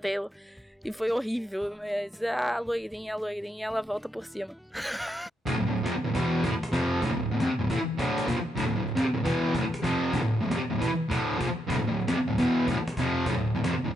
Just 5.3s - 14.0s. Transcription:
5.46 distorted electric guitar D2 A2, cajon bass
5.57 distorted electric guitar D2 A2
5.67 distorted electric guitar D2 A2
5.77 cajon slap
5.84 distorted electric guitar F2 C3, cajon slap
5.96 muted distorted electric guitar stroke
6.05 distorted electric guitar D2 A2
6.14 distorted electric guitar E2 B2 E3, cajon bass
6.44 distorted electric guitar D2 A2, cajon bass
6.52 muted distorted electric guitar stroke
6.63 cajon slap
6.72 distorted electric guitar F2 C3 F3, cajon bass
7.02 distorted electric guitar D2 A2, cajon bass
7.11 distorted electric guitar D2 A2
7.31 distorted electric guitar D2 A2
7.40 distorted electric guitar F2 C3, cajon slap
7.49 muted distorted electric guitar stroke
7.59 distorted electric guitar D2 A2
7.70 distorted electric guitar A2 E3, cajon bass
7.80 muted distorted electric guitar stroke
7.98 distorted electric guitar D2 A2 D3, cajon bass
8.18 cajon slap
8.27 distorted electric guitar A#2 F3, cajon bass
8.38 muted distorted electric guitar stroke
8.56 distorted electric guitar D2 A2, cajon bass
8.67 distorted electric guitar D2 A2
8.77 distorted electric guitar D2 A2
8.87 cajon slap
8.96 distorted electric guitar F2 C3, cajon slap
9.06 muted distorted electric guitar stroke
9.14 distorted electric guitar D2 A2
9.24 distorted electric guitar E2 B2 E3, cajon bass
9.54 distorted electric guitar D2 A2, cajon bass
9.64 muted distorted electric guitar stroke
9.74 cajon slap
9.82 distorted electric guitar F2 C3 F3, cajon bass
10.13 distorted electric guitar D2 A2, cajon bass
10.22 distorted electric guitar D2 A2
10.41 distorted electric guitar D2 A2, cajon slap
10.50 distorted electric guitar F2 C3, cajon slap
10.60 muted distorted electric guitar stroke
10.70 distorted electric guitar D2 A2
10.80 distorted electric guitar A2 E3, cajon bass
10.89 muted distorted electric guitar stroke
11.09 distorted electric guitar D2 A2 D3, cajon bass
11.38 distorted electric guitar A#2 F3, cajon bass
11.49 muted distorted electric guitar stroke
11.67 distorted electric guitar D2 A2, cajon bass
11.78 distorted electric guitar D2 A2
11.88 distorted electric guitar D2 A2
11.99 cajon slap
12.08 distorted electric guitar F2 C3, cajon slap
12.18 muted distorted electric guitar stroke
12.28 distorted electric guitar D2 A2
12.38 distorted electric guitar E2 B2 E3, cajon bass
12.67 distorted electric guitar D2 A2, cajon bass
12.78 muted distorted electric guitar stroke
12.88 cajon slap
12.97 distorted electric guitar F2 C3 F3, cajon bass
13.26 distorted electric guitar D2 A2, cajon bass
13.36 distorted electric guitar D2 A2
13.55 distorted electric guitar D2 A2, cajon slap
13.64 distorted electric guitar F2 C3, cajon slap
13.74 muted distorted electric guitar stroke
13.84 distorted electric guitar D2 A2

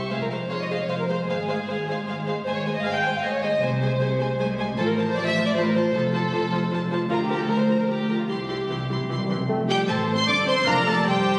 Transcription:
Already playing: violin section G4 E5 C#6
0.10 double bass section F1, cello section F2, viola section G#3 C5, violin section G#4 F5
0.21 violin section A#4
0.30 viola section G#3 C5, violin section F5
0.41 violin section C5
0.49 double bass section F1, cello section F2, viola section G#3 C5, violin section C#5 F5
0.61 violin section D#5
0.70 viola section G#3 C5, violin section F5
0.80 violin section C#5
0.89 double bass section F1, cello section F2, viola section G#3 C5, violin section C5 F5
0.99 violin section A#4
1.08 viola section G#3 C5, violin section C5 F5
1.28 double bass section G#1, cello section G#2, viola section G#3 C5, violin section G#4 F5
1.48 viola section G#3 C5, violin section F5
1.67 double bass section G#1, cello section G#2, viola section G#3 C5, violin section F5
1.88 viola section G#3 C5, violin section F5
2.06 double bass section G#1, cello section G#2, viola section G#3 C5, violin section F5
2.26 viola section G#3 C5, violin section F5
2.45 double bass section G#1, cello section G#2, viola section G#3 C5, violin section C5 G#5
2.55 violin section C#5
2.66 viola section G#3 C5, violin section G#5
2.75 violin section D#5
2.83 double bass section G#1, cello section G#2, viola section G#3 C5, violin section F5 G#5
2.94 violin section G5
3.02 viola section G#3 C5, violin section G#5
3.15 violin section F5
3.21 double bass section G#1, cello section G#2, viola section G#3 C5, violin section D#5 G#5
3.32 violin section C#5
3.42 viola section G#3 C5, violin section D#5 G#5
3.61 double bass section C2, cello section C3, timpani C3, viola section G#3 C5, violin section C5 G#5
3.81 viola section G#3 C5, violin section G#5
4.00 double bass section C2, cello section C3, viola section G#3 C5, violin section G#5
4.20 viola section G#3 C5, violin section G#5
4.39 double bass section C2, cello section C3, viola section G#3 C5, violin section G#5
4.58 viola section G#3 C5, violin section G#5
4.77 double bass section A1, cello section A2, viola section F3 C5, violin section A4 A5
4.87 violin section A#4
4.97 viola section F3 C5, violin section A5
5.07 violin section C5
5.16 double bass section A1, cello section A2, viola section F3 C5, violin section D5 A5
5.26 violin section E5
5.37 viola section F3 C5, violin section A5
5.46 violin section D5
5.54 double bass section A1, cello section A2, viola section F3 C5, violin section C5 A5
5.65 violin section A#4
5.74 viola section F3 C5, violin section C5 A5
5.93 double bass section F1, timpani F2, cello section F2, viola section F3 C5, violin section A4 A5
6.12 viola section F3 C5, violin section A5
6.32 double bass section F1, cello section F2, viola section F3 C5, violin section A5
6.51 viola section F3 C5, violin section A5
6.71 double bass section F1, cello section F2, viola section F3 C5, violin section A5
6.90 viola section F3 C5, violin section A5
7.09 double bass section D2, cello section D2, viola section F3 A#4, violin section F4 A#5
7.21 violin section G4
7.29 viola section F3 A#4, violin section A#5
7.41 violin section A4
7.48 double bass section D2, cello section D2, viola section F3 A#4, violin section A#4 A#5
7.60 violin section C5
7.68 viola section F3 A#4, violin section A#5
7.79 violin section A#4
7.88 cello section D2, double bass section D2, viola section F3 A#4, violin section G4 A#5
8.09 viola section F3 A#4, violin section A#5
8.20 violin section F4
8.28 cello section C2, double bass section C2, timpani C3, viola section E3 G4, violin section G4 C6
8.46 timpani C3, viola section E3 G4, violin section C6
8.53 timpani C3
8.60 timpani C3
8.68 double bass section C2, cello section C2, timpani C3, viola section E3 G4, violin section C6
8.75 timpani C3
8.83 timpani C3
8.89 timpani C3, viola section E3 G4, violin section C6
8.99 timpani C3
9.07 double bass section C2, cello section C2, timpani C3, viola section E3 G4
9.11 timpani C3, violin section C6
9.20 timpani C3
9.28 timpani C3, viola section E3 G4, violin section C6
9.36 timpani C3
9.49 double bass section F1, cello section F2, bassoon A3, clarinet C4
9.67 french horn section G3, flute section G4, violin section G4 G5, oboe G4, trumpet section G4
9.87 double bass section A1, cello section A2, french horn section A3, violin section A4 A5, flute section A4, trumpet section A4, oboe A4, viola section C5
10.13 french horn section C4, violin section C5 C6, oboe C5, trumpet section C5, flute section C5
10.25 double bass section G1, cello section G2, french horn section D4, viola section A4, flute section D5, violin section D5 D6, oboe D5, trumpet section D5
10.45 french horn section C4, violin section C5 C6, oboe C5, trumpet section C5, flute section C5
10.65 double bass section F1, cello section F2, timpani F2, bassoon A#3, french horn section A#3, clarinet D4, violin section A#4 A#5, oboe A#4, trumpet section A#4, flute section A#4, viola section D5
10.85 french horn section A3, violin section A4 A5, flute section A4, oboe A4, trumpet section A4
11.05 double bass section G1, cello section G2, french horn section G3, oboe G4, flute section G4, violin section G4 G5, trumpet section G4, viola section C5

